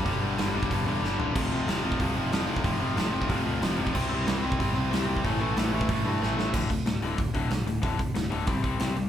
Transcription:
0.06 picked electric bass G1, overdriven electric guitar G2 D3 G3, kick, open hi-hat
0.21 picked electric bass G1, overdriven electric guitar G2 D3 G3
0.38 picked electric bass G1, overdriven electric guitar G2 D3 G3, snare, open hi-hat
0.54 picked electric bass G1, overdriven electric guitar G2 D3 G3
0.63 kick
0.70 picked electric bass G1, overdriven electric guitar G2 D3 G3, kick, open hi-hat
0.85 picked electric bass E2, overdriven electric guitar G2 D3 G3
1.02 picked electric bass G1, overdriven electric guitar G2 D3 G3, snare
1.18 picked electric bass E1, overdriven electric guitar G2 D3 G3, floor tom
1.34 picked electric bass F1, overdriven electric guitar F2 C3 F3, kick, crash
1.51 picked electric bass F1, overdriven electric guitar F2 C3 F3
1.67 picked electric bass F1, overdriven electric guitar F2 C3 F3, snare, open hi-hat
1.83 picked electric bass F1, overdriven electric guitar F2 C3 F3
1.92 kick
1.99 picked electric bass C2, overdriven electric guitar F2 C3 F3, kick, open hi-hat
2.16 picked electric bass F1, overdriven electric guitar F2 C3 F3
2.32 picked electric bass F1, overdriven electric guitar F2 C3 F3, snare, open hi-hat
2.47 overdriven electric guitar F2 C3 F3
2.56 kick
2.64 picked electric bass F1, overdriven electric guitar F2 C3 F3, kick, open hi-hat
2.80 picked electric bass F1, overdriven electric guitar F2 C3 F3
2.96 picked electric bass F1, overdriven electric guitar F2 C3 F3, snare, open hi-hat
3.12 picked electric bass F1, overdriven electric guitar F2 C3 F3
3.22 kick
3.28 picked electric bass F1, overdriven electric guitar F2 C3 F3, kick, open hi-hat
3.45 picked electric bass D2, overdriven electric guitar F2 C3 F3
3.61 picked electric bass F1, overdriven electric guitar F2 C3 F3, snare, open hi-hat
3.77 picked electric bass F1, overdriven electric guitar F2 C3 F3
3.87 kick
3.94 picked electric bass C2, overdriven electric guitar C3 G3 C4, kick, crash
4.09 picked electric bass C2, overdriven electric guitar C3 G3 C4
4.26 picked electric bass C2, overdriven electric guitar C3 G3 C4, snare, open hi-hat
4.42 picked electric bass C2, overdriven electric guitar C3 G3 C4
4.52 kick
4.58 picked electric bass G1, overdriven electric guitar C3 G3 C4, kick, open hi-hat
4.74 picked electric bass C2, overdriven electric guitar C3 G3 C4
4.90 picked electric bass C2, overdriven electric guitar C3 G3 C4, open hi-hat
4.94 snare
5.06 overdriven electric guitar C3 G3 C4
5.17 kick
5.23 picked electric bass A1, overdriven electric guitar A2 E3 A3, kick, open hi-hat
5.40 picked electric bass A1, overdriven electric guitar A2 E3 A3
5.56 picked electric bass A1, overdriven electric guitar A2 E3 A3, snare, open hi-hat
5.72 picked electric bass A1, overdriven electric guitar A2 E3 A3
5.81 kick
5.88 picked electric bass A1, overdriven electric guitar A2 E3 A3, kick, open hi-hat
6.04 picked electric bass G2, overdriven electric guitar A2 E3 A3
6.20 picked electric bass A1, overdriven electric guitar A2 E3 A3, snare
6.36 picked electric bass A1, overdriven electric guitar A2 E3 A3, snare
6.53 picked electric bass D1, overdriven electric guitar D2 A2 D3, kick, crash
6.70 picked electric bass D1, overdriven electric guitar D2 A2, kick, open hi-hat
6.86 picked electric bass D1, overdriven electric guitar D2 A2, snare, open hi-hat
7.02 picked electric bass D1, overdriven electric guitar D2 A2 D3, open hi-hat
7.18 picked electric bass D1, overdriven electric guitar D2 A2, kick, open hi-hat
7.34 picked electric bass D1, overdriven electric guitar D2 A2 D3, kick, open hi-hat
7.50 picked electric bass B1, overdriven electric guitar D2 A2, snare, open hi-hat
7.67 picked electric bass D1, overdriven electric guitar D2 A2, open hi-hat
7.82 picked electric bass D1, overdriven electric guitar D2 A2 D3, kick, open hi-hat
7.98 picked electric bass D1, overdriven electric guitar D2 A2, kick, open hi-hat
8.14 picked electric bass D1, overdriven electric guitar D2 A2, snare, open hi-hat
8.30 picked electric bass D1, overdriven electric guitar D2 A2 D3, open hi-hat
8.46 picked electric bass C2, overdriven electric guitar C3 G3 C4, kick, open hi-hat
8.62 picked electric bass C2, overdriven electric guitar C3 G3 C4, kick, open hi-hat
8.79 picked electric bass C2, overdriven electric guitar C3 G3 C4, snare, open hi-hat
8.95 picked electric bass C2, overdriven electric guitar C3 G3, open hi-hat

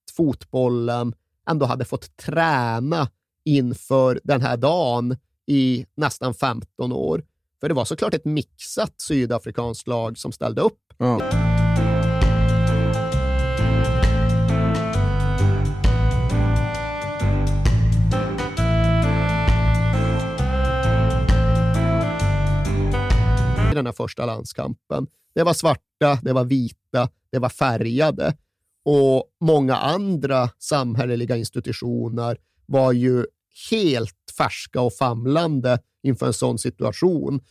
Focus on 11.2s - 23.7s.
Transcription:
Already playing: tenor saxophone C4
11.31 fingered electric bass A1, tenor saxophone D4, closed hi-hat
11.58 tonewheel organ A2 E3, closed hi-hat
11.76 clean electric guitar A3 C4 E4 A4, tonewheel organ A3 C4 E4, tenor saxophone C4, closed hi-hat
12.03 tonewheel organ A2 E3, closed hi-hat
12.21 fingered electric bass A1, kick, cross-stick, closed hi-hat
12.48 tonewheel organ A2 E3, closed hi-hat
12.67 clean electric guitar A3 C4 E4 A4, tonewheel organ A3 C4 E4, closed hi-hat
12.93 tonewheel organ A2 E3, tenor saxophone C4, closed hi-hat
13.12 fingered electric bass C2, closed hi-hat
13.39 tonewheel organ A2 E3, closed hi-hat
13.57 fingered electric bass A1, clean electric guitar A3 C4 E4 A4, tonewheel organ A3 C4 E4, closed hi-hat
13.84 fingered electric bass B1, closed hi-hat
14.03 fingered electric bass A1, kick, cross-stick, closed hi-hat
14.29 tonewheel organ A2 E3, closed hi-hat
14.48 clean electric guitar A3 C4 E4 A4, tonewheel organ A3 C4 E4, tenor saxophone A3, closed hi-hat
14.75 tonewheel organ A2 E3, cross-stick, closed hi-hat
14.93 fingered electric bass G1, tenor saxophone B3, closed hi-hat
15.20 tonewheel organ G2 D3, closed hi-hat
15.38 fingered electric bass G1, clean electric guitar G3 B3 D4 G4, tonewheel organ G3 B3 D4, closed hi-hat
15.65 tonewheel organ G2 D3, closed hi-hat
15.84 fingered electric bass A1, tenor saxophone B3, kick, cross-stick, closed hi-hat
16.11 fingered electric bass B1, tonewheel organ G2 D3, closed hi-hat
16.29 fingered electric bass A1, clean electric guitar G3 B3 D4 G4, tonewheel organ G3 B3 D4, tenor saxophone D4, closed hi-hat
16.56 tonewheel organ G2 D3, closed hi-hat
16.75 closed hi-hat
17.01 tonewheel organ G2 D3, closed hi-hat
17.19 fingered electric bass G1, clean electric guitar G3 B3 D4 G4, tonewheel organ G3 B3 D4, closed hi-hat
17.47 closed hi-hat
17.66 fingered electric bass A1, kick, cross-stick, closed hi-hat
17.92 tonewheel organ G2 D3, closed hi-hat
18.11 clean electric guitar G3 B3 D4 G4, tonewheel organ G3 B3 D4, tenor saxophone C4, closed hi-hat
18.38 tonewheel organ G2 D3, tenor saxophone B3, cross-stick, closed hi-hat
18.57 fingered electric bass A1, tenor saxophone E4, closed hi-hat
18.84 tonewheel organ A2 E3, closed hi-hat
19.02 clean electric guitar A3 C4 E4 A4, tonewheel organ A3 C4 E4, tenor saxophone D4, closed hi-hat
19.29 tonewheel organ A2 E3, closed hi-hat
19.48 fingered electric bass A1, kick, cross-stick, closed hi-hat
19.74 tonewheel organ A2 E3, closed hi-hat
19.93 clean electric guitar A3 C4 E4 A4, tonewheel organ A3 C4 E4, tenor saxophone C4, open hi-hat
20.19 tonewheel organ A2 E3, closed hi-hat
20.38 fingered electric bass C2, tenor saxophone C4, closed hi-hat
20.65 tonewheel organ A2 E3, closed hi-hat
20.83 fingered electric bass A1, tonewheel organ A3 C4 E4, clean electric guitar A3 C4 E4 A4, closed hi-hat
21.10 fingered electric bass B1, closed hi-hat
21.29 fingered electric bass A1, tenor saxophone C4, kick, cross-stick, closed hi-hat
21.55 tonewheel organ A2 E3, closed hi-hat
21.74 clean electric guitar A3 C4 E4 A4, tonewheel organ A3 C4 E4, tenor saxophone E4, closed hi-hat
22.01 tonewheel organ A2 E3, tenor saxophone D4, closed hi-hat
22.19 fingered electric bass G1, closed hi-hat
22.47 tonewheel organ G2 D3, closed hi-hat
22.65 fingered electric bass G1, clean electric guitar G3 B3 D4 G4, tonewheel organ G3 B3 D4, closed hi-hat
22.91 tonewheel organ G2 D3, tenor saxophone B3, closed hi-hat
23.10 fingered electric bass A1, kick, cross-stick, closed hi-hat
23.37 fingered electric bass B1, tonewheel organ G2 D3, closed hi-hat
23.56 fingered electric bass A1, clean electric guitar G3 B3 D4 G4, tonewheel organ G3 B3 D4, tenor saxophone A3, open hi-hat

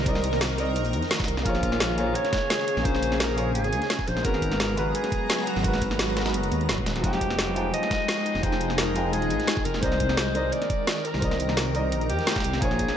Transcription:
Already playing: ambient pad D#3 A#4, felt piano C4 A#4 D5 D#5
0.03 detuned saw bass C2, felt piano C4 A#4 D5, kick, closed hi-hat
0.09 felt piano D#5
0.15 snare
0.24 closed hi-hat
0.33 snare
0.41 snare, closed hi-hat
0.57 felt piano C4 A#4 D5 D#5, closed hi-hat
0.76 detuned saw bass A#1, closed hi-hat
0.85 closed hi-hat
0.93 detuned saw bass F2, closed hi-hat
1.03 snare, closed hi-hat
1.11 snare, closed hi-hat
1.16 snare, closed hi-hat
1.20 kick, snare, closed hi-hat
1.24 snare, closed hi-hat
1.28 detuned saw bass C2, closed hi-hat
1.37 snare
1.43 detuned saw bass A#1, ambient pad C#3 G#4, felt piano A#3 G#4 C5, alto saxophone F4, kick, closed hi-hat
1.49 felt piano C#5
1.55 snare
1.63 kick, closed hi-hat
1.72 snare
1.80 snare, closed hi-hat
1.97 felt piano A#3 G#4 C5 C#5, closed hi-hat
2.15 alto saxophone C#5, closed hi-hat
2.25 snare, closed hi-hat
2.33 kick, snare, closed hi-hat
2.50 snare, closed hi-hat
2.59 snare
2.68 closed hi-hat
2.77 detuned saw bass A#1, snare
2.83 detuned saw bass A#1, felt piano A#3 G#4 C5, alto saxophone C5, kick, closed hi-hat
2.88 felt piano C#4
2.95 snare
3.03 closed hi-hat
3.12 snare
3.20 alto saxophone A#4, snare, closed hi-hat
3.36 felt piano A#3 G#4 C5 C#5, closed hi-hat
3.55 detuned saw bass G#1, alto saxophone G#4, closed hi-hat
3.64 closed hi-hat
3.72 detuned saw bass D#2, closed hi-hat
3.82 snare, closed hi-hat
3.90 snare, closed hi-hat
3.99 kick, snare
4.07 detuned saw bass A#1, alto saxophone C5, closed hi-hat
4.17 snare
4.22 detuned saw bass G#1, ambient pad F#3 B3 A#5, felt piano G#3 F#4 A#4, alto saxophone A#4, kick, closed hi-hat
4.28 felt piano B3
4.34 snare
4.42 kick, closed hi-hat
4.52 snare
4.60 snare, closed hi-hat
4.76 felt piano G#3 F#4 A#4 B4, closed hi-hat
4.88 alto saxophone A#4
4.95 alto saxophone G#4, closed hi-hat
5.04 snare, closed hi-hat
5.12 kick, closed hi-hat
5.30 snare, closed hi-hat
5.39 snare
5.47 alto saxophone F#4, closed hi-hat
5.56 detuned saw bass G#1, snare
5.62 detuned saw bass G#1, felt piano G#3 F#4 A#4, kick, closed hi-hat
5.68 felt piano B4
5.74 snare
5.82 kick, closed hi-hat
5.91 snare
5.99 snare, closed hi-hat
6.16 felt piano G#3 F#4 A#4 B4, snare, closed hi-hat
6.26 snare, closed hi-hat
6.34 detuned saw bass F#1, closed hi-hat
6.43 closed hi-hat
6.52 detuned saw bass D#2, closed hi-hat
6.61 closed hi-hat
6.69 detuned saw bass D#1, snare, closed hi-hat
6.78 kick
6.86 snare, closed hi-hat
6.96 snare, closed hi-hat
7.01 detuned saw bass F1, felt piano F3 G#3 D#4, ambient pad G#3 D#4, alto saxophone G4, kick, closed hi-hat
7.06 felt piano G5
7.13 snare
7.21 kick, closed hi-hat
7.30 snare
7.39 snare, closed hi-hat
7.55 felt piano F3 D#4 G#4 G5, closed hi-hat
7.74 alto saxophone D#5, closed hi-hat
7.83 snare, closed hi-hat
7.91 kick, snare, closed hi-hat
8.08 snare, closed hi-hat
8.18 snare
8.26 closed hi-hat
8.35 detuned saw bass F1, snare
8.41 detuned saw bass F1, felt piano F3 D#4 G#4, alto saxophone C5, kick, closed hi-hat
8.46 felt piano G5
8.52 snare
8.61 closed hi-hat
8.70 snare
8.78 alto saxophone A#4, snare, closed hi-hat
8.95 felt piano F3 D#4 G#4 G5, closed hi-hat
9.13 detuned saw bass D#1, alto saxophone G#4, closed hi-hat
9.22 closed hi-hat
9.30 detuned saw bass A#1, closed hi-hat
9.39 snare, closed hi-hat
9.47 snare, closed hi-hat
9.57 kick, snare
9.65 detuned saw bass F1, alto saxophone A#4, closed hi-hat
9.74 snare
9.80 detuned saw bass C2, ambient pad D#3 A#4, felt piano C4 A#4 D5, alto saxophone C5, kick, closed hi-hat
9.86 felt piano D#5
9.92 snare
10.00 kick, closed hi-hat
10.09 snare
10.17 snare, closed hi-hat
10.34 felt piano C4 A#4 D5 D#5, closed hi-hat
10.52 alto saxophone D5, closed hi-hat
10.62 snare, closed hi-hat
10.70 kick, closed hi-hat
10.87 snare, closed hi-hat
10.97 snare
11.05 alto saxophone A#4, closed hi-hat
11.14 detuned saw bass C2, snare
11.19 detuned saw bass C2, felt piano C4 A#4 D5, kick, closed hi-hat
11.25 felt piano D#5
11.31 snare
11.40 closed hi-hat
11.49 snare
11.57 snare, closed hi-hat
11.73 felt piano C4 A#4 D5 D#5, closed hi-hat
11.92 detuned saw bass A#1, closed hi-hat
12.01 closed hi-hat
12.10 detuned saw bass F2, alto saxophone G4, closed hi-hat
12.19 snare, closed hi-hat
12.27 snare, closed hi-hat
12.32 snare, closed hi-hat
12.36 kick, snare, closed hi-hat
12.40 snare, closed hi-hat
12.44 detuned saw bass C2, closed hi-hat
12.53 snare
12.59 detuned saw bass A#1, ambient pad C#3 G#4, felt piano A#3 G#4 C5, alto saxophone G#4, kick, closed hi-hat
12.65 felt piano C#5
12.71 snare
12.79 kick, closed hi-hat
12.88 snare

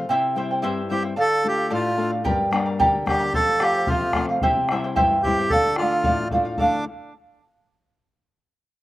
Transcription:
0.09 nylon-string guitar C3, charango E4 G4 C5 E5 G5
0.36 nylon-string guitar G3 C4 E4, charango E4 C5 E5 G5
0.51 charango E4 C5 G5
0.62 nylon-string guitar G2, charango E4 G4 C5 E5 G5
0.90 nylon-string guitar G3 C4 E4, charango E4 C5 E5 G5, accordion G4
1.03 charango E4 C5 G5
1.16 nylon-string guitar D3, charango A4 D5 F5
1.20 accordion A4
1.43 nylon-string guitar A3 D4 F4, charango A4 D5 F5
1.48 accordion G4
1.56 charango D5 F5
1.70 nylon-string guitar A2, accordion F4, charango A4 D5 F5
1.97 nylon-string guitar A3 D4 F4, charango A4 D5 F5
2.10 charango D5 F5
2.24 nylon-string guitar G2, charango G4 A#4 D5 G5 A#5, bombo low
2.51 nylon-string guitar G3 A#3 D4, charango A#4 D5 G5 A#5, bombo rim
2.66 charango A#4 D5 A#5
2.79 nylon-string guitar D3, charango G4 A#4 D5 G5 A#5, bombo low
3.06 nylon-string guitar G3 A#3 D4, accordion G4, charango A#4 D5 G5 A#5, bombo rim, bombo low
3.20 charango A#4 D5 A#5
3.34 nylon-string guitar F2, charango A4 C5 F5, accordion A4, bombo low
3.60 nylon-string guitar F3 A3 C4, accordion G4, charango A4 C5 F5, bombo rim
3.76 charango C5 F5
3.87 nylon-string guitar C3, accordion F4, charango A4 C5 F5, bombo low
4.13 nylon-string guitar F3 A3 C4, charango A4 C5 F5, bombo rim, bombo low
4.29 charango C5 F5
4.42 nylon-string guitar C3, charango E4 G4 C5 E5 G5, bombo low
4.69 nylon-string guitar G3 C4 E4, charango E4 C5 E5, bombo rim
4.73 charango G5
4.84 charango E4 C5 G5
4.96 nylon-string guitar G2, charango E4 G4 C5 E5 G5, bombo low
5.23 nylon-string guitar G3 C4, charango E4 C5 E5 G5, accordion G4, bombo low
5.27 nylon-string guitar E4
5.39 charango E4 C5 G5
5.50 nylon-string guitar D3, accordion A4, charango A4 D5 F5, bombo low
5.76 accordion F4, charango A4, bombo rim
5.80 nylon-string guitar A3 D4 F4, charango D5 F5
5.92 charango D5 F5
6.03 nylon-string guitar A2, charango A4 D5 F5, bombo low
6.31 nylon-string guitar A3 D4 F4, charango A4 D5 F5, bombo low
6.45 charango D5 F5
6.57 nylon-string guitar D3, accordion D4, charango A4 D5 F5, bombo low
6.62 nylon-string guitar A3

